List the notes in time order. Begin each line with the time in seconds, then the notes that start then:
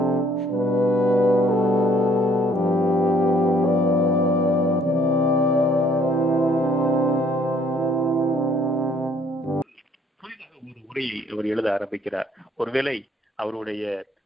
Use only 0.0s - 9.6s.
Already playing: C3 F3 D4 A4
0.51 B2 G3 B4
1.51 A4
2.53 G2 F3 B3 G4
3.66 D5
4.82 C3 E3 C4 D5
6.01 E4 C5
6.61 D4
7.20 C4
7.77 E4
8.34 D4
8.90 C4
9.45 G2 D3 B3 G4